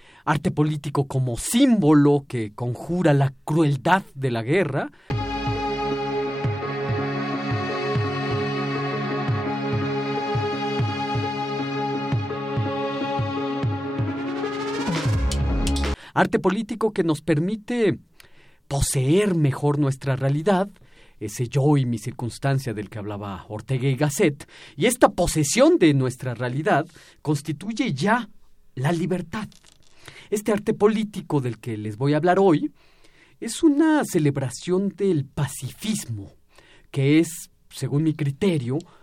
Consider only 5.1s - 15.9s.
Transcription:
Already playing: C#3 G#3 C#4 G#4
5.11 mid tom
5.20 C#4
5.47 mid tom
5.55 G#4
5.91 C#4
6.26 C#4
6.44 mid tom
6.62 F#4 G#4
6.89 mid tom
6.97 C#4
7.33 C#4
7.51 mid tom
7.68 G#4
7.95 mid tom
8.04 C#4
8.31 mid tom
8.39 C#4
8.75 G#4
8.93 G#4
9.10 C#4
9.28 mid tom
9.46 C#4 G#4
9.73 mid tom
9.81 C#4
10.17 G#4
10.34 mid tom
10.52 C#4
10.79 mid tom
10.88 C#4
11.15 mid tom
11.23 G#4
11.59 C#4
11.94 C#4
12.12 mid tom
12.30 C#4 G#4, riser
12.57 mid tom
12.65 C#4
13.01 C#4
13.18 mid tom
13.36 G#4
13.63 mid tom
13.72 C#4
13.98 mid tom
14.07 C#4
14.43 G#4
14.78 C#4
14.87 high tom
14.96 C#4, snare
15.05 mid tom
15.14 C#2 C#3 G#3 C#4 G#4, kick
15.32 closed hi-hat
15.41 mid tom
15.49 C#4
15.67 C#2, closed hi-hat
15.76 tambourine
15.85 G#4, snare

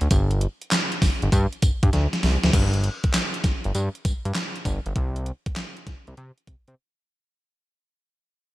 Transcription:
0.01 D2, closed hi-hat
0.11 G1, kick, closed hi-hat, tambourine
0.31 closed hi-hat
0.41 closed hi-hat
0.61 closed hi-hat
0.71 snare, clap, closed hi-hat, tambourine
0.92 closed hi-hat
1.02 G1, kick, snare, open hi-hat, tambourine
1.22 G1, closed hi-hat
1.32 G2, kick, closed hi-hat, tambourine
1.52 closed hi-hat
1.62 G2, kick, closed hi-hat, tambourine
1.83 G2, kick, closed hi-hat
1.93 D2, snare, closed hi-hat
2.13 snare, closed hi-hat
2.23 C2, snare, open hi-hat
2.44 D2, snare, closed hi-hat
2.53 G1, kick, closed hi-hat, crash, tambourine
2.74 closed hi-hat
2.84 closed hi-hat
3.04 kick, closed hi-hat
3.14 snare, clap, closed hi-hat, tambourine
3.34 closed hi-hat
3.44 G1, kick, snare, closed hi-hat, tambourine
3.64 G1, closed hi-hat
3.75 G2, closed hi-hat, tambourine
3.95 closed hi-hat
4.05 G2, kick, closed hi-hat, tambourine
4.25 G2, closed hi-hat
4.35 snare, clap, closed hi-hat, tambourine
4.56 closed hi-hat
4.65 G1, kick, closed hi-hat, tambourine
4.86 G1, closed hi-hat
4.96 C2, kick, closed hi-hat
5.16 closed hi-hat
5.26 closed hi-hat
5.46 kick, closed hi-hat
5.56 snare, clap, closed hi-hat
5.77 closed hi-hat
5.87 C2, kick, snare, closed hi-hat
6.07 C2, closed hi-hat
6.17 C3, closed hi-hat
6.38 closed hi-hat
6.47 C3, kick, closed hi-hat
6.68 C3, closed hi-hat

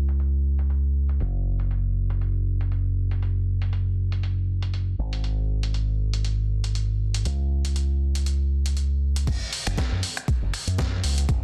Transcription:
Already playing: C#2
0.09 closed hi-hat
0.20 closed hi-hat
0.59 closed hi-hat
0.70 closed hi-hat
1.09 closed hi-hat
1.20 F#1, closed hi-hat
1.60 closed hi-hat
1.71 closed hi-hat
2.10 closed hi-hat
2.21 closed hi-hat
2.61 closed hi-hat
2.72 closed hi-hat
3.11 closed hi-hat
3.23 closed hi-hat
3.62 closed hi-hat
3.73 closed hi-hat
4.12 closed hi-hat
4.23 closed hi-hat
4.62 closed hi-hat
4.74 closed hi-hat
4.99 G#1
5.13 closed hi-hat
5.24 closed hi-hat
5.63 closed hi-hat
5.74 closed hi-hat
6.13 closed hi-hat
6.25 closed hi-hat
6.64 closed hi-hat
6.75 closed hi-hat
7.14 closed hi-hat
7.25 C#2, closed hi-hat
7.65 closed hi-hat
7.76 closed hi-hat
8.15 closed hi-hat
8.26 closed hi-hat
8.66 closed hi-hat
8.77 closed hi-hat
9.16 closed hi-hat
9.27 F#1, kick, closed hi-hat, crash
9.53 open hi-hat
9.67 F#1, finger snap, closed hi-hat
9.78 kick, snare, closed hi-hat
9.92 F#2
10.03 open hi-hat
10.17 finger snap, closed hi-hat
10.28 muted fingered electric bass stroke, kick, closed hi-hat
10.42 F#1
10.54 finger snap, open hi-hat
10.67 F#2, closed hi-hat
10.78 kick, snare, closed hi-hat
11.04 C#2, open hi-hat
11.18 closed hi-hat
11.29 F#1, kick, closed hi-hat

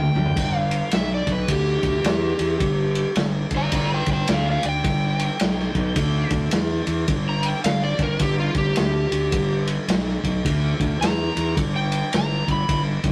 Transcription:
Already playing: G5
0.15 D2, mid tom
0.26 floor tom
0.36 G1, kick, ride, splash
0.56 F5
0.71 ride
0.91 B1 E5, snare, ride
1.14 D5
1.27 B1, kick, ride
1.32 B4
1.48 D2 G4, kick, ride
1.83 D2, kick, ride
2.04 E2, snare, ride
2.39 E2, ride
2.60 G1, kick, ride
2.95 ride
3.15 G1, snare, ride
3.51 G1, kick, ride
3.56 D5 A#5
3.72 G1 D5 A#5, kick, ride
3.93 B4 G5
4.06 G1, kick, ride
4.12 B4 G5
4.28 D2, snare, ride
4.32 D5 F5
4.50 D5 F5
4.63 D2, ride
4.69 G5
4.84 G1, kick, ride
5.19 ride
5.40 B1, snare, ride
5.59 snare
5.75 B1, kick, ride
5.96 D2, kick, ride
6.30 D2, kick, ride
6.51 E2, snare, ride
6.87 E2, ride
7.08 G1, kick, ride
7.29 A#5
7.43 G5, ride
7.64 G1 F5, snare, ride
7.84 D5
7.99 G1 A#4, kick, ride
8.19 G1 G4, kick, ride
8.40 F4
8.55 G1 G4, kick, ride
8.76 D2, snare, ride
9.12 D2, ride
9.32 G1, kick, ride
9.67 ride
9.88 B1, snare, ride
10.08 snare
10.24 B1, kick, ride
10.45 D2, kick, ride
10.80 D2, kick, ride
11.01 E2 A#5, snare, ride
11.37 E2, ride
11.57 G1, kick, ride
11.76 G5
11.92 ride
12.13 G1 A#5, snare, ride
12.48 G1 B5, kick, ride
12.69 G1, kick, ride
13.04 G1, kick, ride

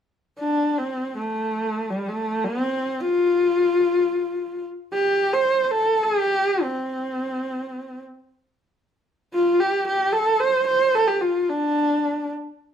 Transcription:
0.39 D4
0.79 C4
1.18 A3
1.90 G3
2.09 A3
2.45 C4
3.01 F4
4.94 G4
5.33 C5
5.64 C5
5.71 A4
6.03 G4
6.64 C4
9.34 F4
9.61 G4
9.88 G4
10.13 A4
10.40 C5
10.67 C5
10.95 A4
11.08 G4
11.21 F4
11.50 D4

